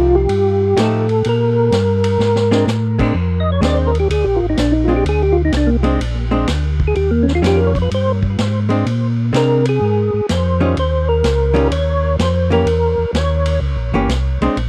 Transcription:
0.00 0.27 C2 medium
0.00 0.26 F3 medium
0.00 0.26 A3 medium
0.00 0.26 D#4 medium
0.00 0.16 F4 medium
0.00 0.26 G4 medium
0.15 0.79 G4 loud
0.29 0.75 G2 medium
0.29 ride medium
0.77 1.23 A2 medium
0.77 1.05 F3 medium
0.77 1.05 A3 medium
0.77 1.05 D#4 medium
0.77 1.06 G4 medium
0.77 1.27 A4 medium
0.77 snare medium
0.77 hi-hat pedal medium
0.77 ride medium
1.09 ride soft
1.25 1.71 A#2 medium
1.25 ride medium
1.29 2.65 A#4 medium
1.72 2.18 G2 medium
1.72 snare medium
1.72 hi-hat pedal medium
1.72 ride medium
2.04 ride medium
2.19 2.65 G#2 medium
2.19 snare soft
2.36 snare soft
2.51 2.66 G#3 medium
2.51 2.65 C4 medium
2.51 2.66 D4 medium
2.51 snare medium
2.67 3.13 A2 medium
2.67 snare medium
2.67 hi-hat pedal medium
2.99 3.13 G#3 medium
2.99 3.13 C4 medium
2.99 3.14 D4 medium
2.99 kick medium
2.99 crash medium
3.14 3.61 F2 medium
3.40 3.51 D#5 medium
3.52 3.61 C#5 medium
3.61 4.08 D#2 loud
3.61 3.90 G#3 medium
3.61 3.90 C4 medium
3.61 3.90 D4 medium
3.61 3.79 D5 medium
3.61 snare medium
3.61 hi-hat pedal soft
3.61 ride medium
3.74 3.91 C5 medium
3.87 3.98 A#4 medium
3.95 ride soft
4.00 4.08 G4 medium
4.10 4.25 D2 medium
4.10 4.26 G#4 medium
4.10 ride medium
4.24 4.41 A#1 soft
4.24 4.40 G4 medium
4.36 4.46 F4 medium
4.41 4.56 G#1 medium
4.50 4.57 D#4 medium
4.57 5.03 A#1 medium
4.57 4.74 D4 medium
4.57 snare medium
4.57 hi-hat pedal medium
4.57 ride medium
4.72 4.88 D#4 medium
4.84 5.03 G#3 soft
4.84 4.94 F4 medium
4.89 5.03 C4 medium
4.89 5.03 D4 medium
4.96 5.04 G4 medium
5.05 5.51 D2 medium
5.05 5.22 G#4 medium
5.05 ride medium
5.23 5.37 G4 medium
5.32 5.42 F4 medium
5.45 5.52 D#4 medium
5.52 5.99 C2 medium
5.52 snare medium
5.52 hi-hat pedal soft
5.52 ride medium
5.57 5.70 D4 medium
5.67 5.77 A#3 medium
5.83 5.98 G#3 medium
5.83 5.98 C4 medium
5.83 5.99 D4 medium
5.83 ride soft
6.00 6.46 A#1 medium
6.00 ride medium
6.31 6.46 G#3 medium
6.31 6.46 C4 medium
6.31 6.46 D4 medium
6.48 6.94 D2 medium
6.48 snare medium
6.48 hi-hat pedal medium
6.48 ride medium
6.80 kick soft
6.87 6.95 G#4 medium
6.95 7.42 D#2 medium
6.95 7.11 G4 medium
6.95 ride medium
7.11 7.26 A#3 medium
7.23 7.33 C#4 medium
7.28 snare soft
7.35 7.43 F4 medium
7.42 7.89 F2 loud
7.42 7.71 D#3 medium
7.42 7.71 G3 medium
7.42 7.71 C#4 medium
7.42 7.72 F4 medium
7.42 snare medium
7.42 hi-hat pedal medium
7.42 ride medium
7.47 7.60 G4 medium
7.57 7.73 A#4 medium
7.67 7.78 C#5 medium
7.75 kick medium
7.75 ride soft
7.82 7.90 B4 medium
7.91 8.37 G2 medium
7.91 8.12 C5 loud
7.91 ride medium
8.23 kick soft
8.39 8.84 G#2 medium
8.39 snare medium
8.39 hi-hat pedal medium
8.39 ride medium
8.69 8.84 G#3 medium
8.69 8.84 C4 medium
8.69 8.85 D4 medium
8.69 ride soft
8.86 9.32 A#2 medium
8.86 ride medium
9.33 9.79 C3 loud
9.33 9.62 G#3 soft
9.33 9.62 C4 medium
9.33 9.62 D4 medium
9.33 9.66 A#4 medium
9.33 snare medium
9.33 hi-hat pedal soft
9.33 ride medium
9.65 10.26 G#4 medium
9.65 ride medium
9.81 10.10 G#2 medium
10.13 10.21 G#2 soft
10.29 10.75 F2 medium
10.29 10.75 C5 medium
10.29 snare medium
10.29 hi-hat pedal medium
10.29 ride medium
10.61 10.75 D#3 medium
10.61 10.75 G3 medium
10.61 10.75 C#4 medium
10.61 10.75 F4 medium
10.77 11.23 D#2 medium
10.77 11.09 C5 medium
10.77 ride medium
11.09 11.68 A#4 medium
11.24 11.70 C#2 medium
11.24 snare medium
11.24 hi-hat pedal soft
11.24 ride medium
11.54 11.69 D#3 medium
11.54 11.69 G3 medium
11.54 11.69 C#4 medium
11.54 11.69 F4 medium
11.54 ride soft
11.71 12.17 D#2 medium
11.71 12.16 C#5 medium
11.71 ride medium
12.19 12.65 F2 medium
12.19 12.51 C5 medium
12.19 snare medium
12.19 hi-hat pedal medium
12.19 ride medium
12.50 12.65 E3 medium
12.50 12.65 A#3 medium
12.50 12.65 C#4 medium
12.50 12.66 G4 medium
12.50 13.11 A#4 medium
12.50 ride soft
12.66 12.96 E2 medium
12.66 ride medium
12.98 13.06 E2 soft
13.13 13.60 D#2 medium
13.13 snare medium
13.13 hi-hat pedal soft
13.13 ride medium
13.17 13.60 C#5 medium
13.46 ride medium
13.61 13.77 C#2 medium
13.76 13.93 A#1 medium
13.92 14.08 G1 medium
13.92 14.08 E3 medium
13.92 14.08 A#3 medium
13.92 14.08 C#4 medium
13.92 14.09 G4 medium
14.08 14.38 C2 medium
14.08 snare medium
14.08 hi-hat pedal medium
14.08 ride medium
14.41 14.49 C2 soft
14.41 14.56 G#3 medium
14.41 14.56 C4 medium
14.41 14.56 D4 medium
14.41 ride soft
14.56 14.69 A#1 medium
14.56 ride medium

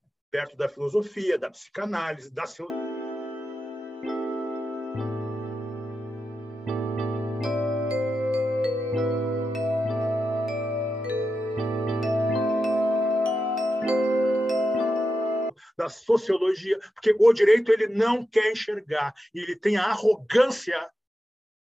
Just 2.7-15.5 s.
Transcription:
2.70 4.01 C4 medium
2.70 4.02 E4 medium
2.70 4.02 G4 medium
2.70 4.03 A4 medium
2.70 4.04 E5 medium
4.03 4.93 C4 medium
4.03 4.94 E4 medium
4.03 4.94 G4 medium
4.08 4.95 A4 medium
4.08 4.96 E5 medium
4.95 6.46 A2 medium
4.95 6.46 B3 medium
4.95 6.47 E4 medium
4.95 6.48 G4 medium
4.99 6.48 A4 medium
4.99 6.49 D5 medium
6.66 6.77 A2 medium
6.66 6.77 B3 medium
6.66 6.77 E4 medium
6.66 6.78 G4 medium
6.66 6.78 A4 medium
6.66 6.78 D5 medium
6.97 7.08 A2 medium
6.97 7.08 B3 medium
6.97 7.08 E4 medium
6.97 7.08 G4 medium
6.97 7.09 A4 medium
6.97 7.09 D5 medium
7.40 8.91 A2 medium
7.40 8.91 C4 medium
7.40 8.92 E4 medium
7.40 8.93 G4 medium
7.44 8.93 C5 medium
7.44 7.92 D5 medium
7.44 8.94 E5 medium
7.91 8.33 C5 medium
8.34 8.65 C5 medium
8.64 9.59 B4 medium
8.92 9.82 A2 medium
8.92 9.83 C4 medium
8.92 9.83 E4 medium
8.92 9.84 G4 medium
8.97 9.85 B4 medium
8.97 9.85 E5 loud
9.55 10.44 E5 loud
9.85 11.36 A2 medium
9.85 11.36 B3 medium
9.85 11.37 E4 medium
9.85 11.37 G4 medium
9.89 11.38 A4 medium
9.89 11.39 D5 medium
10.48 11.00 D5 medium
11.04 11.10 B4 medium
11.10 11.97 A4 medium
11.57 11.67 A2 medium
11.57 11.67 B3 medium
11.57 11.68 E4 medium
11.57 11.68 G4 medium
11.57 11.68 A4 medium
11.57 11.69 D5 loud
11.86 11.97 A2 medium
11.86 11.97 B3 medium
11.86 11.98 E4 medium
11.86 11.98 G4 medium
11.86 11.98 A4 medium
11.86 11.99 D5 loud
12.03 12.59 E5 medium
12.29 13.81 A3 medium
12.29 13.81 C4 medium
12.29 13.82 E4 medium
12.34 13.83 G4 medium
12.34 13.84 C5 loud
12.64 13.26 E5 loud
13.26 13.53 F#5 medium
13.58 13.71 E5 medium
13.82 14.72 A3 medium
13.82 14.73 C4 medium
13.82 14.74 E4 medium
13.87 14.75 G4 medium
13.87 14.75 C5 loud
13.87 14.50 C5 medium
14.49 15.50 E5 loud
14.75 15.50 B3 medium
14.75 15.50 E4 medium
14.75 15.50 G4 medium
14.79 15.50 A4 medium
14.79 15.50 D5 medium

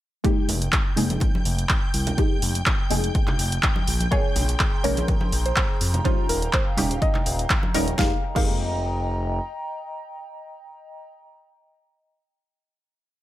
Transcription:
0.24 0.94 G#3 medium
0.24 0.94 A#3 medium
0.24 0.95 D#4 medium
0.24 0.95 G4 loud
0.24 8.00 G5 medium
0.24 8.00 G6 medium
0.24 kick loud
0.24 closed hi-hat medium
0.49 0.68 F1 loud
0.49 open hi-hat loud
0.49 low conga medium
0.62 closed hi-hat medium
0.72 kick loud
0.72 clap loud
0.72 closed hi-hat medium
0.96 1.17 F1 medium
0.96 2.15 G#3 medium
0.96 2.15 A#3 medium
0.96 2.16 D#4 medium
0.96 2.16 G#4 medium
0.96 open hi-hat loud
0.96 low conga medium
1.10 closed hi-hat medium
1.10 high conga medium
1.20 kick loud
1.20 closed hi-hat medium
1.20 high conga medium
1.35 high conga medium
1.45 1.65 F1 medium
1.45 open hi-hat loud
1.59 closed hi-hat medium
1.69 kick loud
1.69 clap loud
1.69 closed hi-hat medium
1.94 2.13 C2 medium
1.94 open hi-hat loud
2.07 closed hi-hat medium
2.07 low conga loud
2.18 2.88 G#3 medium
2.18 2.88 A#3 medium
2.18 2.88 D#4 medium
2.18 2.88 G4 loud
2.18 kick loud
2.18 closed hi-hat soft
2.42 2.62 F1 loud
2.42 open hi-hat loud
2.55 closed hi-hat medium
2.66 kick loud
2.66 clap loud
2.66 closed hi-hat medium
2.90 3.10 F1 medium
2.90 3.86 G#3 medium
2.90 3.86 A#3 medium
2.90 3.86 D#4 medium
2.90 3.86 G#4 medium
2.90 open hi-hat loud
2.90 low conga medium
3.04 closed hi-hat medium
3.15 kick loud
3.15 closed hi-hat soft
3.27 clap soft
3.27 low conga medium
3.39 3.59 F1 medium
3.39 open hi-hat loud
3.52 closed hi-hat medium
3.63 kick loud
3.63 clap loud
3.63 closed hi-hat medium
3.76 high conga medium
3.88 4.07 A#1 medium
3.88 open hi-hat loud
4.00 closed hi-hat medium
4.00 high conga medium
4.11 4.81 G#3 medium
4.11 4.81 A#3 medium
4.11 4.82 C#4 medium
4.11 6.03 G#4 medium
4.11 4.82 G#4 loud
4.11 4.44 C#5 loud
4.11 7.95 A#5 medium
4.11 6.03 C6 medium
4.11 kick loud
4.11 closed hi-hat soft
4.36 4.55 A#1 loud
4.36 open hi-hat loud
4.36 low conga medium
4.49 closed hi-hat medium
4.60 kick loud
4.60 clap loud
4.60 closed hi-hat medium
4.84 5.04 A#1 medium
4.84 6.02 G#3 medium
4.84 6.02 A#3 medium
4.84 6.03 C#4 medium
4.84 6.03 A#4 medium
4.84 5.17 C#5 medium
4.84 open hi-hat loud
4.84 low conga medium
4.97 closed hi-hat medium
4.97 high conga medium
5.08 kick loud
5.08 closed hi-hat soft
5.08 high conga medium
5.21 high conga loud
5.32 5.52 A#1 medium
5.32 open hi-hat loud
5.46 5.77 C5 medium
5.46 closed hi-hat medium
5.56 kick loud
5.56 clap loud
5.56 closed hi-hat soft
5.81 6.00 F2 medium
5.81 open hi-hat loud
5.94 closed hi-hat medium
5.94 low conga medium
6.04 6.75 G3 medium
6.04 6.75 C#4 medium
6.04 6.75 D#4 medium
6.04 6.75 F4 loud
6.04 6.27 C5 medium
6.04 7.97 F5 medium
6.04 7.97 G5 medium
6.04 kick loud
6.04 closed hi-hat soft
6.29 6.49 D#1 loud
6.29 6.51 A#4 medium
6.29 open hi-hat loud
6.42 closed hi-hat medium
6.53 6.97 C5 medium
6.53 kick loud
6.53 clap loud
6.53 closed hi-hat soft
6.77 6.97 D#1 medium
6.77 7.72 G3 medium
6.77 7.72 C#4 medium
6.77 7.72 D#4 medium
6.77 7.73 G4 medium
6.77 open hi-hat loud
6.77 low conga medium
6.91 closed hi-hat medium
7.02 7.90 D#5 medium
7.02 kick loud
7.02 closed hi-hat soft
7.15 clap soft
7.15 low conga medium
7.26 7.46 D#1 loud
7.26 open hi-hat loud
7.39 closed hi-hat medium
7.50 kick loud
7.50 clap loud
7.50 closed hi-hat soft
7.63 high conga medium
7.74 7.94 D#1 loud
7.74 7.85 G3 medium
7.74 7.85 C#4 medium
7.74 7.85 D#4 medium
7.74 7.85 A#4 loud
7.74 open hi-hat loud
7.87 closed hi-hat medium
7.87 high conga medium
7.98 8.13 F1 loud
7.98 8.12 G#3 medium
7.98 8.13 A#3 medium
7.98 8.13 D#4 medium
7.98 8.13 G4 medium
7.98 11.05 D#5 medium
7.98 8.13 F5 medium
7.98 11.05 G5 medium
7.98 11.05 A#5 medium
7.98 kick loud
7.98 snare medium
8.35 9.40 F1 medium
8.35 11.41 G#3 medium
8.35 11.42 A#3 medium
8.35 11.43 D#4 medium
8.35 11.43 G4 medium
8.35 11.42 F5 medium
8.35 kick loud
8.35 crash medium

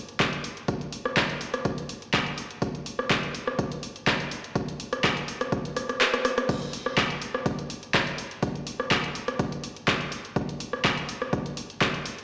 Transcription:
0.09 closed hi-hat soft
0.20 kick loud
0.20 clap loud
0.20 closed hi-hat medium
0.33 closed hi-hat medium
0.44 open hi-hat medium
0.57 closed hi-hat soft
0.68 kick loud
0.68 closed hi-hat medium
0.81 closed hi-hat medium
0.92 open hi-hat loud
1.05 cross-stick medium
1.17 kick loud
1.17 clap loud
1.17 closed hi-hat medium
1.30 closed hi-hat medium
1.41 open hi-hat medium
1.54 cross-stick medium
1.54 closed hi-hat soft
1.65 kick loud
1.65 closed hi-hat medium
1.78 closed hi-hat medium
1.89 open hi-hat loud
2.02 closed hi-hat soft
2.13 kick loud
2.13 clap loud
2.13 closed hi-hat medium
2.26 closed hi-hat medium
2.38 open hi-hat medium
2.51 closed hi-hat soft
2.62 kick loud
2.62 closed hi-hat medium
2.75 closed hi-hat medium
2.86 open hi-hat loud
2.99 cross-stick medium
3.10 kick loud
3.10 clap loud
3.10 closed hi-hat medium
3.23 closed hi-hat medium
3.35 open hi-hat medium
3.47 cross-stick medium
3.59 kick loud
3.59 closed hi-hat medium
3.72 closed hi-hat medium
3.83 open hi-hat loud
3.96 closed hi-hat soft
4.07 kick loud
4.07 clap loud
4.07 closed hi-hat medium
4.20 closed hi-hat medium
4.31 open hi-hat medium
4.44 closed hi-hat soft
4.55 kick loud
4.55 closed hi-hat medium
4.68 closed hi-hat medium
4.80 open hi-hat loud
4.93 cross-stick medium
4.93 closed hi-hat soft
5.04 kick loud
5.04 clap loud
5.04 closed hi-hat medium
5.17 closed hi-hat medium
5.28 open hi-hat medium
5.41 cross-stick medium
5.41 closed hi-hat soft
5.52 kick loud
5.52 closed hi-hat medium
5.65 closed hi-hat medium
5.76 cross-stick medium
5.76 open hi-hat loud
5.89 cross-stick medium
5.89 closed hi-hat soft
6.01 cross-stick medium
6.01 clap loud
6.01 closed hi-hat medium
6.14 cross-stick medium
6.14 closed hi-hat medium
6.25 cross-stick medium
6.25 open hi-hat medium
6.38 cross-stick medium
6.38 closed hi-hat soft
6.49 kick loud
6.49 closed hi-hat medium
6.49 crash medium
6.62 closed hi-hat medium
6.73 open hi-hat loud
6.86 cross-stick medium
6.97 kick loud
6.97 clap loud
6.97 closed hi-hat medium
7.10 closed hi-hat medium
7.22 open hi-hat medium
7.34 cross-stick medium
7.46 kick loud
7.46 closed hi-hat medium
7.59 closed hi-hat medium
7.70 open hi-hat loud
7.83 closed hi-hat soft
7.94 kick loud
7.94 clap loud
7.94 closed hi-hat medium
8.07 closed hi-hat medium
8.18 open hi-hat medium
8.31 closed hi-hat soft
8.43 kick loud
8.43 closed hi-hat medium
8.55 closed hi-hat medium
8.67 open hi-hat loud
8.80 cross-stick medium
8.91 kick loud
8.91 clap loud
8.91 closed hi-hat medium
9.04 closed hi-hat medium
9.15 open hi-hat loud
9.28 cross-stick medium
9.28 closed hi-hat soft
9.39 kick loud
9.39 closed hi-hat medium
9.52 closed hi-hat medium
9.64 open hi-hat loud
9.76 closed hi-hat soft
9.88 kick loud
9.88 clap loud
9.88 closed hi-hat medium
10.01 closed hi-hat medium
10.12 open hi-hat medium
10.25 closed hi-hat soft
10.36 kick loud
10.36 closed hi-hat medium
10.49 closed hi-hat medium
10.60 open hi-hat loud
10.73 cross-stick medium
10.85 kick loud
10.85 clap loud
10.85 closed hi-hat medium
10.97 closed hi-hat medium
11.09 open hi-hat loud
11.22 cross-stick medium
11.33 kick loud
11.33 closed hi-hat medium
11.46 closed hi-hat medium
11.57 open hi-hat loud
11.70 closed hi-hat soft
11.81 kick loud
11.81 clap loud
11.81 closed hi-hat medium
11.94 closed hi-hat medium
12.06 open hi-hat loud
12.18 closed hi-hat soft

